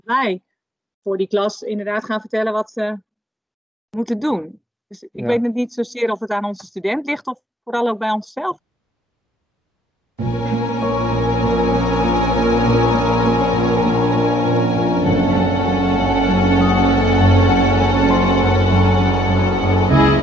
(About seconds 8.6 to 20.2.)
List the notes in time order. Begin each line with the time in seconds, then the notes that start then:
10.22 A#1 A#2 C#4 A#4 G#5
10.53 A#3
10.82 A#3 C#5 C#6
11.13 A#2
11.43 A#2
11.74 A#3
12.04 A#2
12.34 A#2
12.64 A#2
12.93 A#3
13.24 A#3
13.54 A#2
13.84 A#2
14.15 A#3
14.45 A#2
14.77 A#2
15.06 F#1 F#2 C#4 A4 F#5
15.37 F#3
15.67 F#3
15.98 F#2
16.28 F#2
16.58 F#3 D#6
16.88 F#2
17.19 F#2
17.49 F#2
17.80 F#3
18.10 F#3 C5 C6
18.40 F#2
18.70 F#2
19.01 F#3
19.31 F#2
19.61 F#2
19.91 C#2 C#3 E4 G#4 D#5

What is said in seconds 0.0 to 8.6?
wij voor die klas inderdaad gaan vertellen wat ze moeten doen. Dus ik Ja. weet het niet zozeer of het aan onze student ligt of vooral ook bij onszelf